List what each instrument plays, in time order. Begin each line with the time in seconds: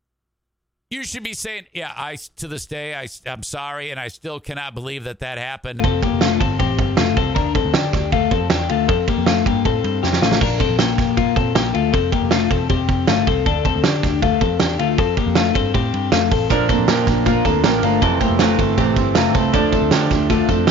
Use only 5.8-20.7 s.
5.84 picked electric bass F1, clean electric guitar C4 A4, kick, ride
6.03 clean electric guitar A#3 G4, kick, ride
6.12 picked electric bass F1
6.21 clean electric guitar A3 F4, snare, ride
6.40 picked electric bass G1, clean electric guitar C4 A4, kick, ride
6.59 picked electric bass A1, clean electric guitar C4 G4, kick, ride
6.78 picked electric bass G1, kick, ride
6.97 picked electric bass F1, clean electric guitar A3 F4, snare, ride
7.16 picked electric bass C2, clean electric guitar C4 A4, kick, ride
7.35 picked electric bass D2, clean electric guitar D4 A#4, kick, ride
7.55 clean electric guitar C4 A4, kick, ride
7.65 picked electric bass D2
7.74 picked electric bass D3, clean electric guitar D4 G4, snare, ride
7.93 picked electric bass D2, kick, snare, ride
8.12 clean electric guitar A3 F4, kick, ride
8.31 picked electric bass F2, clean electric guitar C4 A4, kick, ride
8.50 picked electric bass E2, clean electric guitar D4 G4, snare, ride
8.69 picked electric bass D2, clean electric guitar A3 F4, ride
8.88 picked electric bass F2, clean electric guitar C4 A4, kick, ride
9.08 clean electric guitar A#3 G4, kick, ride
9.18 picked electric bass F2
9.26 clean electric guitar A3 F4, snare, ride
9.46 picked electric bass G2, clean electric guitar A#3 G4, kick, ride
9.65 picked electric bass A2, clean electric guitar C4 A4, kick, ride
9.84 picked electric bass G2, ride
10.03 picked electric bass F2, clean electric guitar C4 G4, snare
10.13 snare
10.22 picked electric bass A1, clean electric guitar A3 F4, snare
10.32 snare
10.41 picked electric bass A#1, clean electric guitar D4 A#4, kick, crash
10.60 clean electric guitar C4 A4, kick, ride
10.69 picked electric bass A#1
10.79 clean electric guitar A#3 G4, snare, ride
10.98 kick, snare, ride
11.17 clean electric guitar A#3 F4, kick, ride
11.36 picked electric bass A#2, clean electric guitar C4 A4, kick, ride
11.55 picked electric bass A#1, clean electric guitar A#3 G4, snare, ride
11.74 picked electric bass D2, clean electric guitar A3 F4, ride
11.93 picked electric bass F1, clean electric guitar C4 A4, kick, ride
12.12 clean electric guitar A#3 G4, kick, ride
12.22 picked electric bass F1
12.31 clean electric guitar A3 F4, snare, ride
12.50 picked electric bass E1, clean electric guitar C4 A4, kick, ride
12.69 picked electric bass E1, clean electric guitar C4 G4, kick, ride
12.88 picked electric bass F1, kick, ride
13.07 picked electric bass G1, clean electric guitar A3 F4, snare, ride
13.27 picked electric bass C2, clean electric guitar C4 A4, kick, ride
13.46 picked electric bass D2, clean electric guitar D4 A4, kick, ride
13.65 clean electric guitar C4 A4, kick, ride
13.75 picked electric bass D2
13.84 picked electric bass D3, clean electric guitar D4 G4, snare, ride
14.03 picked electric bass D2, kick, snare, ride
14.22 clean electric guitar A3 F4, kick, ride
14.41 picked electric bass F2, clean electric guitar C4 A4, kick, ride
14.60 picked electric bass E2, clean electric guitar D4 G4, snare, ride
14.79 picked electric bass D2, clean electric guitar A3 F4, ride
14.98 picked electric bass F2, clean electric guitar C4 A4, kick, ride
15.17 clean electric guitar A#3 G4, kick, ride
15.27 picked electric bass F2
15.35 clean electric guitar A3 F4, snare, ride
15.55 picked electric bass G2, clean electric guitar C4 A4, kick, ride
15.74 picked electric bass A2, clean electric guitar C4 G4, kick, ride
15.94 picked electric bass G2, ride
16.12 picked electric bass F2, clean electric guitar A3 F4, snare, ride
16.31 picked electric bass A1, clean electric guitar C4 A4, kick, open hi-hat, ride
16.50 picked electric bass A#1, steel-string acoustic guitar A#2 F3 A#3 D4, clean electric guitar D4 A#4, kick, hi-hat pedal, ride
16.69 steel-string acoustic guitar F3 A#3 D4, clean electric guitar C4 A4, kick, ride, tambourine
16.79 picked electric bass A#1
16.88 steel-string acoustic guitar A#2 F3 A#3 D4, picked electric bass A#2, clean electric guitar A#3 G4, snare, ride, tambourine
17.07 picked electric bass A#1, steel-string acoustic guitar F3 A#3 D4, kick, snare, ride
17.25 steel-string acoustic guitar A#2 F3 A#3 D4, clean electric guitar A#3 F4, kick, ride, tambourine
17.45 picked electric bass D2, steel-string acoustic guitar F3 A#3 D4, clean electric guitar C4 A4, kick, ride, tambourine
17.64 picked electric bass A1, steel-string acoustic guitar A#2 F3 A#3 D4, clean electric guitar A#3 G4, snare, ride, tambourine
17.82 picked electric bass G1, steel-string acoustic guitar F3 A#3 D4, clean electric guitar A3 F4, ride, tambourine
18.02 picked electric bass F1, steel-string acoustic guitar F2 C3 E3 A3 C4, clean electric guitar C4 A4, kick, ride, tambourine
18.20 steel-string acoustic guitar E3 A3 C4, clean electric guitar A#3 G4, kick, ride, tambourine
18.30 picked electric bass F1
18.39 steel-string acoustic guitar F2 C3 E3 A3 C4, clean electric guitar A3 F4, snare, ride, tambourine
18.58 picked electric bass G1, steel-string acoustic guitar E3 A3 C4, clean electric guitar C4 A4, kick, ride, tambourine
18.78 picked electric bass A1, steel-string acoustic guitar C3 E3 A3 C4, clean electric guitar C4 G4, kick, ride, tambourine
18.96 picked electric bass G1, steel-string acoustic guitar E3 A3 C4, kick, ride, tambourine
19.15 picked electric bass F1, steel-string acoustic guitar F2 C3 E3 A3 C4, clean electric guitar A3 F4, snare, ride, tambourine
19.34 picked electric bass C2, steel-string acoustic guitar E3 A3 C4, clean electric guitar C4 A4, kick, ride, tambourine
19.53 picked electric bass D2, steel-string acoustic guitar D3 F3 A3 D4, clean electric guitar D4 A4, kick, ride
19.72 steel-string acoustic guitar F3 A3 D4, clean electric guitar C4 A4, kick, ride, tambourine
19.82 picked electric bass D2
19.91 picked electric bass D3, steel-string acoustic guitar D3 F3 A3 D4, clean electric guitar D4 G4, snare, ride, tambourine
20.10 picked electric bass D2, steel-string acoustic guitar F3 A3 D4, kick, snare, ride, tambourine
20.30 steel-string acoustic guitar D3 F3 A3 D4, clean electric guitar A3 F4, kick, ride, tambourine
20.49 picked electric bass F2, steel-string acoustic guitar F3 A3 D4, clean electric guitar C4 A4, kick, ride, tambourine
20.67 clean electric guitar G4, snare, ride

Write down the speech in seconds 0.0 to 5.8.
you should be saying, yeah, I, to this day, I, I'm sorry, and I still cannot believe that that happened.